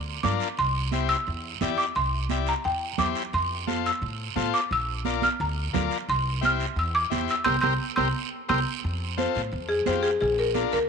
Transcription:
Already playing: upright bass D2, marimba C6
0.23 upright bass G2, transistor combo organ D4 F4 A#4, marimba D6, high conga, low conga, short guiro
0.40 short guiro
0.57 upright bass C2, marimba C6, long guiro
0.92 transistor combo organ E4 G4 C5, high conga, short guiro
1.09 marimba E6, short guiro
1.27 upright bass E2, long guiro
1.61 upright bass E2, transistor combo organ E4 G4 D5, high conga, short guiro
1.78 marimba D6, short guiro
1.95 upright bass C2, marimba C6, long guiro
2.29 transistor combo organ E4 G4 D5, high conga, short guiro
2.46 marimba A#5, short guiro
2.64 upright bass E2, marimba G5, long guiro
2.98 upright bass E2, transistor combo organ E4 G4 C5, marimba D6, high conga, low conga, short guiro
3.15 short guiro
3.33 upright bass F2, marimba C6, long guiro
3.67 transistor combo organ F4 A4 C5, high conga, short guiro
3.86 marimba E6, short guiro
4.02 upright bass A2, long guiro
4.36 upright bass A2, transistor combo organ F4 A4 C5, high conga, short guiro
4.54 marimba D6, short guiro
4.71 upright bass A#1, marimba E6, long guiro
5.05 transistor combo organ F4 A#4 D5, high conga, short guiro
5.22 marimba F6, high conga, short guiro
5.40 upright bass D2, marimba A#5, long guiro
5.73 upright bass D2, transistor combo organ F4 A#4 D5, high conga, low conga, short guiro
5.91 short guiro
6.09 upright bass C2, marimba C6, long guiro
6.41 transistor combo organ E4 G4 C5, marimba F6, high conga, short guiro
6.60 short guiro
6.76 upright bass E2, marimba E6, long guiro
6.95 marimba D6
7.10 upright bass E2, transistor combo organ E4 G4 C5, high conga, short guiro
7.28 marimba E6, short guiro
7.44 upright bass C2, transistor combo organ G4 A#4 C5, marimba C6 E6 G6, high conga, long guiro
7.61 upright bass C2, transistor combo organ G4 A#4 C5, marimba C6 E6 G6, high conga, long guiro
7.96 upright bass C2, transistor combo organ G4 A#4 C5, marimba C6 E6 G6, high conga, long guiro
8.49 upright bass C2, transistor combo organ G4 A#4 C5, marimba C6 E6 G6, high conga, long guiro
8.83 upright bass F2, long guiro
9.17 transistor combo organ C4 F4 A4, marimba C5, high conga, short guiro
9.35 upright bass A2, short guiro
9.52 upright bass F2, long guiro
9.69 marimba G#4
9.86 upright bass F2, transistor combo organ C4 F4 G4, marimba C5, high conga, short guiro
10.03 marimba G#4, short guiro
10.20 upright bass A#1, marimba G#4, long guiro
10.39 marimba A#4
10.54 transistor combo organ D4 F4 A#4, high conga, short guiro
10.72 upright bass D2, marimba A#4, short guiro

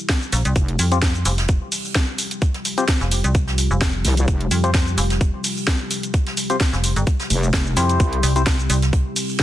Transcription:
Already playing: ambient pad C4 E4 G4
0.09 kick, snare, closed hi-hat, shaker
0.22 shaker
0.33 fm bass A#1, snare, closed hi-hat, open hi-hat, shaker
0.45 fm bass C2, closed hi-hat, shaker
0.56 wobble bass F1, ambient pad C4 F4 G4, kick, closed hi-hat, shaker
0.68 closed hi-hat
0.79 fm bass F2, closed hi-hat, open hi-hat, shaker
0.92 synth stab C4 F4 G4 C5, closed hi-hat, shaker
1.02 kick, snare, closed hi-hat, shaker
1.15 shaker
1.25 fm bass F1, closed hi-hat, open hi-hat, shaker
1.38 snare, closed hi-hat, shaker
1.48 kick, closed hi-hat, shaker
1.72 open hi-hat, shaker
1.85 shaker
1.95 kick, snare, closed hi-hat, shaker
2.18 closed hi-hat, open hi-hat, shaker
2.31 closed hi-hat, shaker
2.42 kick, closed hi-hat, shaker
2.54 snare, closed hi-hat
2.65 closed hi-hat, open hi-hat, shaker
2.78 synth stab C4 F4 G4 C5, closed hi-hat, shaker
2.88 kick, snare, closed hi-hat, shaker
3.01 fm bass F1, snare, shaker
3.11 closed hi-hat, open hi-hat, shaker
3.24 fm bass C2, closed hi-hat, shaker
3.35 kick, closed hi-hat, shaker
3.47 snare
3.58 closed hi-hat, open hi-hat, shaker
3.71 fm bass F1, shaker
3.81 kick, snare, closed hi-hat, shaker
4.04 wobble bass C2, snare, closed hi-hat, open hi-hat, shaker
4.17 closed hi-hat, shaker
4.28 kick, closed hi-hat, shaker
4.41 closed hi-hat
4.51 fm bass F2, closed hi-hat, open hi-hat, shaker
4.64 synth stab C4 F4 G4 C5, closed hi-hat, shaker
4.74 kick, snare, closed hi-hat, shaker
4.87 shaker
4.98 fm bass F1, closed hi-hat, open hi-hat, shaker
5.10 snare, closed hi-hat, shaker
5.21 kick, closed hi-hat, shaker
5.44 open hi-hat, shaker
5.57 shaker
5.67 kick, snare, closed hi-hat, shaker
5.91 closed hi-hat, open hi-hat, shaker
6.03 closed hi-hat, shaker
6.14 kick, closed hi-hat, shaker
6.26 snare, closed hi-hat
6.37 closed hi-hat, open hi-hat, shaker
6.50 synth stab C4 F4 G4 C5, closed hi-hat, shaker
6.60 kick, snare, closed hi-hat, shaker
6.73 fm bass F1, snare, shaker
6.83 closed hi-hat, open hi-hat, shaker
6.96 fm bass G1, closed hi-hat, shaker
7.07 kick, closed hi-hat, shaker
7.20 snare, closed hi-hat, shaker
7.30 wobble bass F1, closed hi-hat, open hi-hat, shaker
7.43 shaker
7.53 kick, snare, closed hi-hat, shaker
7.66 shaker
7.76 fm bass F2, synth stab C4 E4 G4 C5, snare, closed hi-hat, open hi-hat, shaker
7.89 closed hi-hat, shaker
8.00 wobble bass C2, ambient pad E4, kick, closed hi-hat, shaker
8.13 closed hi-hat
8.23 fm bass C2, closed hi-hat, open hi-hat, shaker
8.36 synth stab C4 E4 G4 C5, closed hi-hat, shaker
8.46 kick, snare, closed hi-hat, shaker
8.59 shaker
8.70 fm bass C2, closed hi-hat, open hi-hat, shaker
8.82 snare, closed hi-hat, shaker
8.93 kick, closed hi-hat, shaker
9.16 open hi-hat, shaker
9.29 shaker
9.39 closed hi-hat

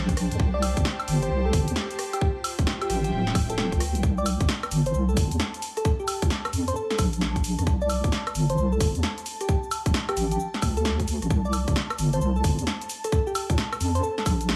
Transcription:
Already playing: wobble bass A#1, string section D4 C5 A5, ambient pad G5
0.09 kick, closed hi-hat
0.17 cross-stick, open hi-hat
0.31 wobble bass F2, closed hi-hat
0.40 wobble bass C2, string section G4, kick
0.54 soft synth lead D5
0.62 open hi-hat, high woodblock
0.77 wobble bass G1, kick, closed hi-hat
0.85 snare
1.00 closed hi-hat, high woodblock
1.08 wobble bass G1, open hi-hat
1.22 soft synth lead C5, closed hi-hat
1.31 wobble bass C2, soft synth lead C5
1.45 soft synth lead A4
1.53 wobble bass G1, kick, open hi-hat
1.68 wobble bass E2, closed hi-hat
1.76 snare
1.91 closed hi-hat
1.99 cross-stick, open hi-hat
2.13 soft synth lead G4, closed hi-hat, high woodblock
2.21 string section F4, kick
2.44 open hi-hat, high woodblock
2.59 wobble bass D1, kick, closed hi-hat
2.64 string section E5, snare
2.80 soft synth lead G4, string section G5, closed hi-hat, high woodblock
2.90 wobble bass A1, soft synth lead G4, cross-stick, open hi-hat
3.04 soft synth lead G4, closed hi-hat
3.12 wobble bass D1
3.27 snare
3.35 kick, open hi-hat, high woodblock
3.50 soft synth lead A4, closed hi-hat
3.58 soft synth lead A4, snare
3.72 wobble bass D2, kick, closed hi-hat
3.80 cross-stick, open hi-hat
3.95 wobble bass C2, closed hi-hat
4.03 wobble bass C2, ambient pad A5, kick, shaker
4.18 soft synth lead D5, shaker
4.26 open hi-hat, high woodblock, shaker
4.40 wobble bass G1, kick, closed hi-hat, shaker
4.49 snare, shaker
4.63 cross-stick, closed hi-hat, high woodblock, shaker
4.71 wobble bass G1, open hi-hat, shaker
4.86 soft synth lead C5, closed hi-hat, shaker
4.94 wobble bass C2, soft synth lead C5, shaker
5.09 soft synth lead A4, shaker
5.17 wobble bass G1, kick, open hi-hat, shaker
5.31 wobble bass E2, closed hi-hat, shaker
5.40 snare, shaker
5.54 closed hi-hat, shaker
5.62 open hi-hat, shaker
5.77 soft synth lead A4, cross-stick, closed hi-hat, shaker
5.85 soft synth lead A4, kick, shaker
6.00 soft synth lead G4, shaker
6.08 soft synth lead G4, open hi-hat, high woodblock, shaker
6.22 wobble bass A#2, kick, closed hi-hat, shaker
6.30 snare, shaker
6.45 cross-stick, closed hi-hat, high woodblock, shaker
6.53 wobble bass F2, open hi-hat, shaker
6.68 soft synth lead C5, closed hi-hat, shaker
6.76 soft synth lead A4, shaker
6.90 soft synth lead A4, snare, shaker
6.99 wobble bass A#1, kick, open hi-hat, high woodblock, shaker
7.13 closed hi-hat, shaker
7.21 snare, shaker
7.36 kick, closed hi-hat, shaker
7.44 open hi-hat, shaker
7.59 wobble bass F2, cross-stick, closed hi-hat, shaker
7.67 wobble bass C2, kick, shaker
7.81 soft synth lead D5, shaker
7.90 open hi-hat, high woodblock, shaker
8.04 wobble bass G1, kick, closed hi-hat, shaker
8.12 snare, shaker
8.27 cross-stick, closed hi-hat, high woodblock, shaker
8.35 wobble bass G1, open hi-hat, shaker
8.50 soft synth lead C5, closed hi-hat, shaker
8.58 wobble bass C2, soft synth lead C5, shaker
8.72 soft synth lead A4, shaker
8.80 wobble bass G1, kick, open hi-hat, shaker
8.95 wobble bass E2, closed hi-hat, shaker
9.03 snare, shaker
9.18 closed hi-hat, shaker
9.26 open hi-hat, shaker
9.41 soft synth lead G4, cross-stick, closed hi-hat, shaker
9.49 kick, shaker
9.63 shaker
9.71 open hi-hat, high woodblock, shaker
9.86 wobble bass D1, kick, closed hi-hat, shaker
9.94 snare, shaker
10.09 soft synth lead G4, cross-stick, closed hi-hat, high woodblock, shaker
10.17 wobble bass A1, soft synth lead G4, open hi-hat, shaker
10.31 soft synth lead G4, closed hi-hat, shaker
10.40 shaker
10.54 snare, shaker
10.62 wobble bass D2, kick, open hi-hat, high woodblock, shaker
10.77 soft synth lead A4, closed hi-hat, shaker
10.85 soft synth lead A4, snare, shaker
11.00 kick, closed hi-hat, shaker
11.08 open hi-hat, shaker
11.22 wobble bass A1, cross-stick, closed hi-hat, shaker
11.30 wobble bass C2, kick, shaker
11.45 soft synth lead D5, shaker
11.53 open hi-hat, high woodblock, shaker
11.68 wobble bass G1, kick, closed hi-hat, shaker
11.76 snare, shaker
11.90 cross-stick, closed hi-hat, high woodblock, shaker
11.99 wobble bass G1, open hi-hat, shaker
12.13 soft synth lead C5, closed hi-hat, shaker
12.21 wobble bass C2, soft synth lead C5, shaker
12.36 soft synth lead A4, shaker
12.44 wobble bass G1, kick, open hi-hat, shaker
12.59 wobble bass E2, closed hi-hat, shaker
12.67 snare, shaker
12.81 closed hi-hat, shaker
12.89 open hi-hat, shaker
13.04 soft synth lead A4, cross-stick, closed hi-hat, shaker
13.12 soft synth lead A4, kick, shaker
13.27 soft synth lead G4, shaker
13.35 soft synth lead G4, open hi-hat, high woodblock, shaker
13.50 wobble bass A#2, kick, closed hi-hat, shaker
13.58 snare, shaker
13.73 cross-stick, closed hi-hat, high woodblock, shaker
13.80 wobble bass F2, open hi-hat, shaker
13.95 soft synth lead C5, closed hi-hat, shaker
14.03 soft synth lead A4, shaker
14.18 soft synth lead A4, snare, shaker
14.26 wobble bass A#1, kick, open hi-hat, high woodblock, shaker
14.41 closed hi-hat, shaker
14.49 snare, shaker

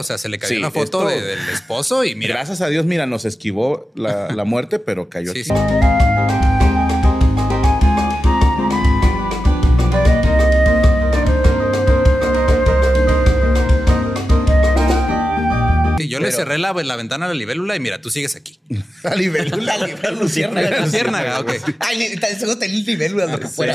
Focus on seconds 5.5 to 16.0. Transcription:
Already playing: upright bass G#1, nylon-string guitar G#3 C4 G4 A#4, flute D#5
5.55 cavaquinho C5 D#5 G#5, cross-stick
5.68 nylon-string guitar C4 G4 A#4, muted cavaquinho stroke, ride
5.81 cavaquinho C5 D#5 G#5, flute F5, kick, ride
6.00 upright bass G#1, kick, cross-stick, ride
6.16 nylon-string guitar C4 G4 A#4, cavaquinho C5 D#5 G#5
6.28 cavaquinho G4 C5 D#5 G#5, flute G5, cross-stick, ride
6.40 upright bass G#1, kick, ride
6.59 upright bass D#2, nylon-string guitar G#3 C4 G4 A#4, cavaquinho G4 C5 D#5 G#5, kick, cross-stick, ride
6.76 cavaquinho C5 D#5 G#5
6.89 muted cavaquinho stroke, cross-stick, ride
7.03 nylon-string guitar C4 G4 A#4, cavaquinho C5 D#5 G#5, kick, ride
7.21 upright bass G#1, nylon-string guitar D#3, kick, ride
7.37 cavaquinho C5 D#5 G#5, cross-stick
7.49 nylon-string guitar C4 G4 A#4, cavaquinho G4 C5 D#5 G#5, flute G5, ride
7.63 cavaquinho C5 G#5, flute G#5, kick, cross-stick, ride
7.81 upright bass D2, nylon-string guitar D3 G#3 C4 F4, cavaquinho F4 G#4 C5 D5, flute G#5, kick, ride
7.97 cavaquinho G#4 C5 D5, cross-stick
8.10 muted cavaquinho stroke, ride
8.23 nylon-string guitar G#3 C4 F4, cavaquinho G#4 C5 D5, flute A#5, kick, ride
8.41 upright bass D2, nylon-string guitar D3, kick, cross-stick, ride
8.57 nylon-string guitar G#3 C4 F4, cavaquinho G#4 C5 D5
8.70 cavaquinho F4 G#4 C5 D5, flute B5, cross-stick, ride
8.81 upright bass G#1, kick, ride
9.02 upright bass G1, nylon-string guitar G2 F3 B3 D4, cavaquinho F4 G4 B4 D5, kick, cross-stick, ride
9.17 cavaquinho G4 B4 D5
9.31 muted cavaquinho stroke, cross-stick, ride
9.44 nylon-string guitar F3 B3 D4, cavaquinho G4 B4 D5, kick, ride
9.63 upright bass B1, nylon-string guitar D3, kick, ride
9.78 nylon-string guitar F3 B3 D4, cavaquinho G4 B4 D5, cross-stick
9.91 cavaquinho F4 G4 B4 D5, flute D5, ride
10.05 nylon-string guitar D#3 A#3, cavaquinho G4 B4 D5, flute D#5, kick, cross-stick, ride
10.23 upright bass C2, nylon-string guitar C3, cavaquinho D#4 A#4 C5 D#5, flute D#5, kick, ride
10.39 cavaquinho A#4 C5 D#5, cross-stick
10.52 muted cavaquinho stroke, ride
10.66 nylon-string guitar D#3 A#3, cavaquinho A#4 C5 D#5, kick, ride
10.83 upright bass C2, kick, cross-stick, ride
11.00 cavaquinho A#4 C5 D#5
11.12 nylon-string guitar D#3 A#3 D4, cavaquinho D#4 A#4 C5 D#5, flute D5, cross-stick, ride
11.24 upright bass C2, flute C5, kick, ride
11.44 upright bass G2, nylon-string guitar C3 D#3 A#3 D4, cavaquinho D#4 A#4 C5 D#5, kick, cross-stick, ride
11.60 cavaquinho A#4 C5 D#5
11.73 muted cavaquinho stroke, cross-stick, ride
11.87 nylon-string guitar D#3 A#3 D4, cavaquinho A#4 C5 D#5, kick, ride
12.05 upright bass C2, nylon-string guitar G2, kick, ride
12.21 nylon-string guitar D#3 A#3 D4, cavaquinho A#4 C5 D#5, cross-stick
12.33 cavaquinho D#4 A#4 C5 D#5, ride
12.48 nylon-string guitar D#3 A#3 D4, cavaquinho A#4 C5 D#5, kick, cross-stick, ride
12.66 upright bass C2, nylon-string guitar C3, cavaquinho D#4 A#4 C5 D#5, kick, ride
12.81 cavaquinho A#4 C5 D#5, cross-stick
12.94 nylon-string guitar D#3 A#3 D4, muted cavaquinho stroke, ride
13.07 cavaquinho A#4 C5 D#5, kick, ride
13.26 upright bass C2, nylon-string guitar G2, kick, cross-stick, ride
13.41 nylon-string guitar D#3 A#3 D4, cavaquinho A#4 C5 D#5
13.55 cavaquinho D#4 A#4 C5 D#5, cross-stick, ride
13.66 upright bass C2, kick, ride
13.86 upright bass G2, nylon-string guitar C3 D#3 A#3 D4, cavaquinho D#4 A#4 C5 D#5, kick, cross-stick, ride
14.03 cavaquinho A#4 C5 D#5
14.16 muted cavaquinho stroke, cross-stick, ride
14.29 nylon-string guitar D#3 A#3 D4, cavaquinho A#4 C5 D#5, kick, ride
14.46 upright bass C2, nylon-string guitar G2, flute D#5, kick, ride
14.63 cavaquinho A#4 C5 D#5, cross-stick
14.76 nylon-string guitar D#3 A#3 D4, cavaquinho D#4 A#4 C5 D#5, flute G5, snare
14.89 cavaquinho A#4 C5 D#5, flute G5, snare
15.07 upright bass D#2, nylon-string guitar D#3 A#3 D4 G4, cavaquinho D4 G4 D5 D#5
15.36 nylon-string guitar A#3 D4 G4, muted cavaquinho stroke
15.50 upright bass A#1, cavaquinho G4 D5 D#5
15.68 upright bass D#2, nylon-string guitar A#2
15.84 nylon-string guitar A#3 D4 G4, cavaquinho G4 D5 D#5

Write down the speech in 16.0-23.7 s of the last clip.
sí, yo le cerré la, la ventana a la libélula y mira, tú sigues aquí. La libélula, la libélula, luciérnaga. Luciérnaga, ok. Ay, seguro tenía libélulas, lo que fuera.